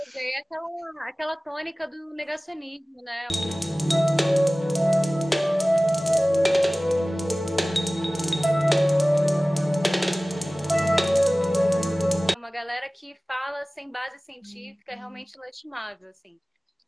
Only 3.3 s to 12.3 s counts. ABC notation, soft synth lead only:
X:1
M:4/4
L:1/16
Q:"Swing 16ths" 1/4=106
K:F#m
V:1 name="Soft synth lead"
z4 e2 c2 B2 e4 d2 | e4 c4 B4 A3 z | z4 e2 c2 d6 z2 | z4 e2 c2 B2 c4 z2 |]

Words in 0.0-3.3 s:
E é aquela, aquela tônica do negacionismo, né?